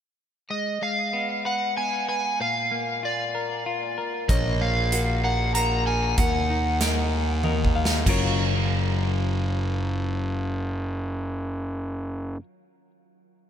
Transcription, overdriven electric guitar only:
0.51 0.83 D#5 soft
0.83 1.42 F5 medium
1.46 1.75 F#5 soft
1.77 2.08 G#5 medium
2.09 2.41 G#5 medium
2.41 3.06 F5 medium
3.05 3.63 D5 soft
4.30 4.62 D#5 medium
4.61 5.20 F5 medium
5.24 5.54 F#5 medium
5.55 5.86 A#5 medium
5.87 6.18 G#5 medium
6.19 7.40 F#5 medium

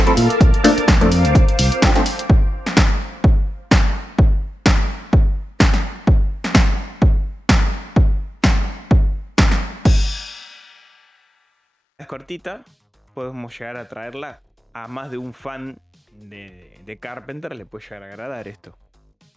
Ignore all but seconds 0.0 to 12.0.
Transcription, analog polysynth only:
0.06 0.12 F3 medium
0.06 0.12 A3 medium
0.06 0.12 C4 medium
0.06 0.12 E4 medium
0.06 0.12 A4 medium
0.64 0.71 F3 medium
0.64 0.71 A3 medium
0.64 0.71 A#3 medium
0.64 0.71 D4 medium
0.64 0.71 A4 medium
1.01 1.06 F3 medium
1.01 1.06 A3 medium
1.01 1.07 A#3 medium
1.01 1.07 D4 medium
1.01 1.07 A4 medium
1.82 1.89 F3 medium
1.82 1.89 A3 medium
1.82 1.89 C4 medium
1.82 1.89 D4 medium
1.82 1.90 A4 loud
1.95 2.01 F3 medium
1.95 2.01 A3 medium
1.95 2.01 C4 medium
1.95 2.01 D4 medium
1.95 2.01 A4 medium

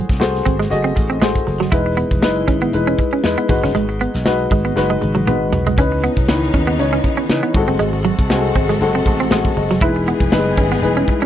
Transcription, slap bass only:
0.09 0.18 C2 medium
0.21 0.40 C2 medium
0.47 0.66 G#1 medium
0.72 0.91 F#1 medium
0.97 1.16 A1 medium
1.22 1.41 A1 medium
1.47 1.67 F#1 medium
1.72 2.02 E1 loud
2.11 2.23 E1 medium
2.23 2.43 F#1 medium
2.48 2.68 G#1 medium
2.74 2.93 E1 medium
3.25 3.35 E2 medium
3.49 3.60 G#1 loud
3.64 3.76 F#1 medium
3.76 4.05 G#1 loud
4.15 4.23 B1 medium
4.26 4.45 B1 medium
4.51 4.70 G#1 medium
4.77 4.96 F#1 medium
5.03 5.22 G#1 medium
5.27 5.53 G#1 medium
5.53 5.78 B1 medium
5.78 6.07 C#2 medium
6.17 6.26 B1 medium
6.29 6.48 C#2 medium
6.54 6.79 D#2 medium
6.79 6.98 C#2 loud
7.29 7.40 C#3 loud
7.54 7.65 G#1 loud
7.68 7.77 F#1 medium
7.80 8.10 G#1 medium
8.19 8.28 C2 medium
8.31 8.50 C2 medium
8.56 8.75 G#1 medium
8.81 9.00 F#1 medium
9.06 9.25 A1 medium
9.31 9.51 A1 medium
9.57 9.76 F#1 medium
9.81 10.12 E1 loud
10.21 10.30 E1 medium
10.32 10.52 F#1 medium
10.58 10.77 G#1 medium
10.82 11.02 E1 medium

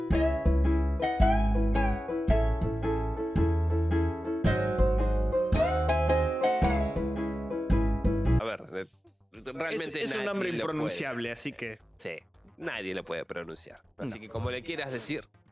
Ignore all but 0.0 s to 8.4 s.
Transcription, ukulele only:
0.00 0.11 E4 soft
0.00 0.12 F#4 medium
0.00 0.11 B4 medium
0.11 0.45 C#4 medium
0.11 0.44 E4 medium
0.11 0.45 G#4 medium
0.11 0.44 B4 medium
0.45 0.63 C#4 soft
0.45 0.64 E4 soft
0.45 0.65 B4 medium
0.64 0.99 C#4 medium
0.64 0.99 E4 medium
0.64 0.99 G#4 medium
0.64 0.98 B4 medium
0.99 1.19 C#4 soft
0.99 1.20 E4 soft
0.99 1.19 B4 medium
1.20 1.54 C#4 medium
1.20 1.54 E4 medium
1.20 1.54 G#4 medium
1.20 1.53 B4 medium
1.55 1.73 C#4 soft
1.55 1.74 E4 soft
1.55 1.74 B4 medium
1.74 2.08 C#4 medium
1.74 2.08 E4 medium
1.74 2.08 G#4 medium
1.74 2.07 B4 medium
2.08 2.29 C#4 soft
2.08 2.29 E4 medium
2.08 2.28 B4 medium
2.29 2.63 C#4 medium
2.29 2.63 E4 medium
2.29 2.62 G#4 medium
2.29 2.61 A4 medium
2.63 2.81 C#4 soft
2.63 2.82 E4 soft
2.63 2.82 A4 medium
2.83 3.16 C#4 medium
2.83 3.16 E4 medium
2.83 3.16 G#4 medium
2.83 3.15 A4 medium
3.17 3.36 C#4 soft
3.17 3.36 E4 medium
3.17 3.36 A4 medium
3.36 3.70 C#4 medium
3.36 3.69 E4 medium
3.36 3.70 G#4 medium
3.36 3.69 A4 medium
3.70 3.90 C#4 medium
3.70 3.90 E4 medium
3.70 3.90 A4 medium
3.91 4.25 C#4 medium
3.91 4.24 E4 medium
3.91 4.24 G#4 medium
3.91 4.23 A4 medium
4.24 4.44 C#4 medium
4.24 4.45 E4 medium
4.24 4.45 A4 medium
4.44 4.78 D#4 medium
4.44 4.78 F#4 medium
4.44 4.78 G#4 medium
4.44 4.77 C5 medium
4.79 4.98 D#4 soft
4.79 4.98 F#4 soft
4.79 4.98 C5 medium
4.98 5.33 D#4 medium
4.98 5.33 F#4 medium
4.98 5.32 G#4 medium
4.98 5.31 C5 medium
5.32 5.53 D#4 soft
5.32 5.53 F#4 soft
5.32 5.53 C5 medium
5.53 5.88 D#4 medium
5.53 5.88 F#4 medium
5.53 5.87 G#4 medium
5.53 5.86 C5 medium
5.88 6.07 D#4 soft
5.88 6.07 F#4 soft
5.88 6.08 C5 medium
6.07 6.42 D#4 medium
6.07 6.41 F#4 medium
6.07 6.41 G#4 medium
6.07 6.40 C5 medium
6.41 6.61 D#4 soft
6.41 6.62 F#4 medium
6.41 6.61 C5 medium
6.61 6.96 C#4 medium
6.61 6.96 E4 medium
6.61 6.96 G#4 medium
6.61 6.95 B4 medium
6.96 7.15 C#4 soft
6.96 7.16 E4 soft
6.96 7.16 B4 medium
7.16 7.50 C#4 medium
7.16 7.50 E4 medium
7.16 7.50 G#4 medium
7.16 7.49 B4 medium
7.50 7.70 C#4 soft
7.50 7.70 E4 soft
7.50 7.70 B4 medium
7.70 8.05 C#4 medium
7.70 8.05 E4 medium
7.70 8.04 G#4 medium
7.70 8.04 B4 medium
8.05 8.25 C#4 soft
8.05 8.25 E4 medium
8.05 8.25 B4 medium
8.26 8.39 C#4 medium
8.26 8.39 E4 medium
8.26 8.39 G#4 medium
8.26 8.39 B4 medium

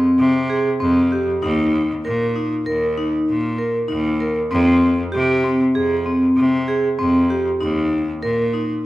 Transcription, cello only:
0.19 0.67 C3 medium
0.81 1.29 F2 medium
1.42 1.90 D#2 loud
2.05 2.53 A#2 medium
2.66 3.14 D#2 medium
3.28 3.76 A#2 medium
3.89 4.38 D#2 medium
4.52 5.00 F2 loud
5.14 5.62 C3 loud
5.75 6.24 F2 medium
6.37 6.85 C3 medium
6.99 7.48 F2 medium
7.62 8.10 D#2 medium
8.23 8.72 A#2 medium

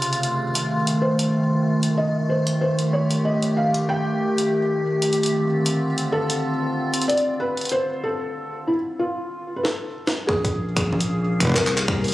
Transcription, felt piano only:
1.02 1.94 C5 medium
1.97 2.31 D#5 medium
2.29 2.60 C5 medium
2.61 2.95 C5 medium
2.93 3.27 C#5 medium
3.25 3.59 D#5 loud
3.57 3.87 F5 medium
3.89 4.81 G5 loud
6.12 7.05 A4 loud
7.08 7.42 D5 loud
7.40 7.73 B4 loud
7.72 8.05 C5 loud
8.04 8.70 A4 loud
8.67 8.75 E4 medium
8.99 9.92 F4 medium
9.56 9.64 B4 medium
9.63 10.30 A4 medium
10.27 11.59 G#4 medium
11.55 12.14 A#4 loud

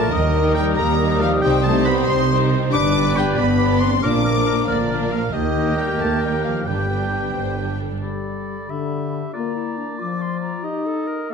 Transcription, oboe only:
0.00 0.11 A5 medium
0.12 0.54 D#5 medium
0.54 0.76 G5 medium
0.76 1.22 A#5 medium
1.21 1.41 F5 medium
1.42 1.52 G5 medium
1.63 1.84 A5 medium
1.85 1.95 B5 medium
2.08 2.18 C6 medium
2.73 3.18 D6 medium
3.17 3.38 G5 medium
3.39 3.80 B5 medium
3.80 3.90 C6 medium
4.03 4.67 D6 medium
4.69 5.14 D5 medium
5.13 5.35 F5 medium
5.33 5.78 D#5 medium
5.78 5.88 G5 medium
6.01 6.22 A5 medium
6.22 6.44 G5 medium
6.43 6.68 F5 soft
6.67 7.79 G5 soft
8.02 8.71 D5 soft
8.70 9.33 E5 soft
9.34 10.65 D5 soft
10.64 11.32 D#5 soft
11.31 11.34 F5 soft

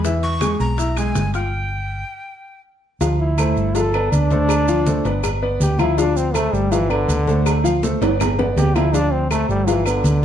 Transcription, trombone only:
3.20 3.77 E4 medium
3.75 4.11 A4 medium
4.12 5.20 D4 loud
5.61 5.81 G4 medium
5.79 5.99 E4 medium
5.98 6.18 D4 medium
6.17 6.36 C4 medium
6.35 6.55 A3 loud
6.54 6.73 G3 medium
6.71 6.91 E3 loud
6.90 7.62 D3 loud
8.57 8.77 G4 medium
8.75 8.95 E4 medium
8.93 9.14 D4 loud
9.12 9.30 C4 medium
9.31 9.48 A3 loud
9.49 9.69 G3 medium
9.68 9.87 E3 medium
9.86 10.25 D3 medium

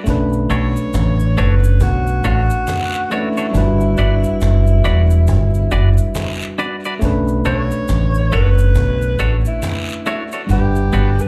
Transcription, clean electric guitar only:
0.50 0.66 A3 medium
0.50 0.67 D4 medium
0.50 0.67 F#4 medium
0.50 0.67 C#5 medium
1.37 1.54 A3 medium
1.37 1.54 D4 medium
1.37 1.54 F#4 medium
1.37 1.54 C#5 loud
2.24 2.41 A3 medium
2.24 2.41 D4 medium
2.24 2.41 F#4 loud
2.24 2.41 C#5 medium
3.11 3.28 A3 medium
3.11 3.28 D4 medium
3.11 3.28 F#4 medium
3.11 3.28 C#5 loud
3.37 3.46 A3 medium
3.37 3.46 D4 medium
3.37 3.46 F#4 medium
3.37 3.46 C#5 medium
3.98 4.14 D4 medium
3.98 4.15 F#4 medium
3.98 4.15 B4 medium
3.98 4.15 D5 medium
4.84 5.01 D4 medium
4.84 5.01 F#4 medium
4.84 5.01 B4 loud
4.84 5.01 D5 loud
5.72 5.88 D4 medium
5.72 5.88 F#4 loud
5.72 5.88 B4 medium
5.72 5.89 D5 loud
6.58 6.75 D4 medium
6.58 6.75 F#4 medium
6.58 6.75 B4 loud
6.58 6.75 D5 loud
6.85 6.94 D4 medium
6.85 6.94 F#4 medium
6.85 6.94 B4 medium
6.85 6.93 D5 medium
7.45 7.62 A3 medium
7.45 7.62 D4 loud
7.45 7.62 F#4 medium
7.45 7.62 C#5 medium
8.32 8.49 A3 loud
8.32 8.49 D4 medium
8.32 8.49 F#4 medium
8.32 8.49 C#5 loud
9.19 9.36 A3 medium
9.19 9.36 D4 medium
9.19 9.36 F#4 loud
9.19 9.36 C#5 medium
10.06 10.23 A3 medium
10.06 10.23 D4 medium
10.06 10.23 F#4 loud
10.06 10.23 C#5 loud
10.33 10.42 A3 medium
10.33 10.41 D4 medium
10.33 10.41 F#4 medium
10.33 10.41 C#5 medium
10.93 11.09 B3 medium
10.93 11.10 D4 medium
10.93 11.10 F#4 medium
10.93 11.10 B4 medium

